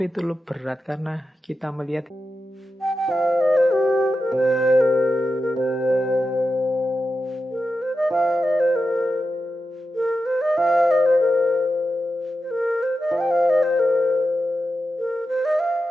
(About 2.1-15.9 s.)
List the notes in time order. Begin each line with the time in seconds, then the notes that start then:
Already playing: G3
2.81 G5
2.96 G5
3.08 F3 F5
3.41 D#5
3.57 C5
3.73 G4
4.14 C5
4.21 A#4
4.32 C3
4.36 C5
4.81 A#4
5.42 A#4
5.56 C3 C5
5.90 G3
6.23 C4
7.51 A#4
7.82 C5
7.96 D#5
8.10 F3 F5
8.43 D#5
8.60 C5
8.76 A#4
9.95 A#4
10.26 C5
10.41 D#5
10.57 F3 F5
10.91 D#5
11.06 C5
11.20 A#4
12.42 C5
12.51 A#4
12.83 C5
13.00 D#5
13.11 F3
13.17 F5 G5
13.31 F5
13.50 D#5
13.63 C5
13.79 A#4
14.99 A#4
15.28 C5
15.45 D#5
15.59 F5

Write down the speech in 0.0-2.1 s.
itu lebih berat karena kita melihat